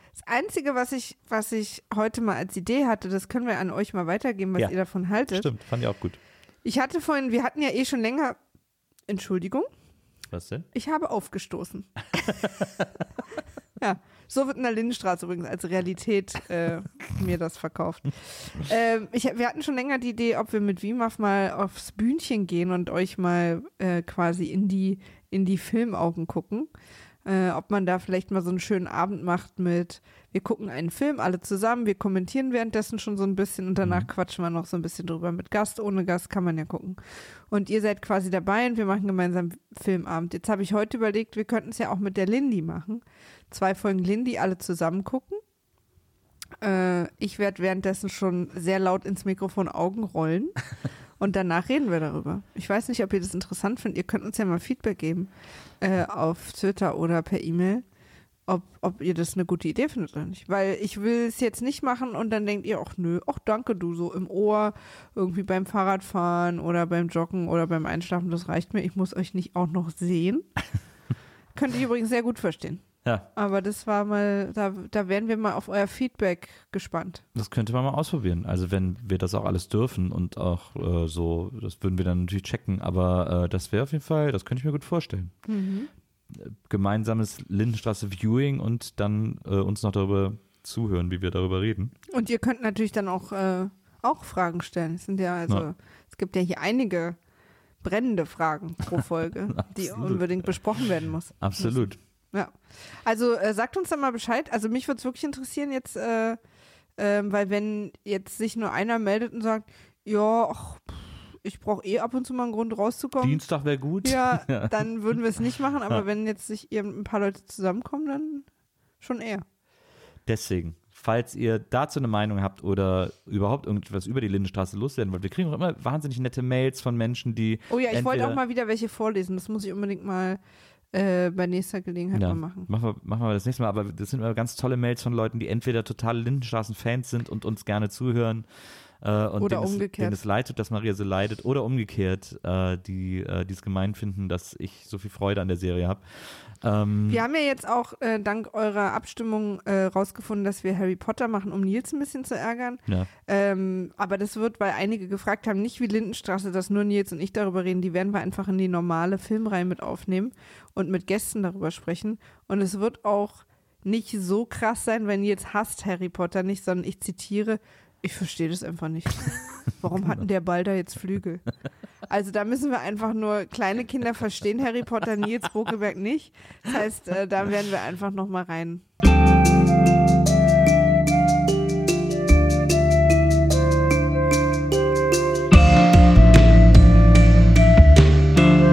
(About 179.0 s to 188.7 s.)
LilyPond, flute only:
\new Staff \with { instrumentName = "Flute" } { \time 4/4 \key d \minor \tempo 4 = 74 g''8. f''8. e''4 f''8 r8. d''16~ | d''8 e''4 c''8. c''8. c''4 | f''8. e''8. d''4 e''8 r8. c''16 | }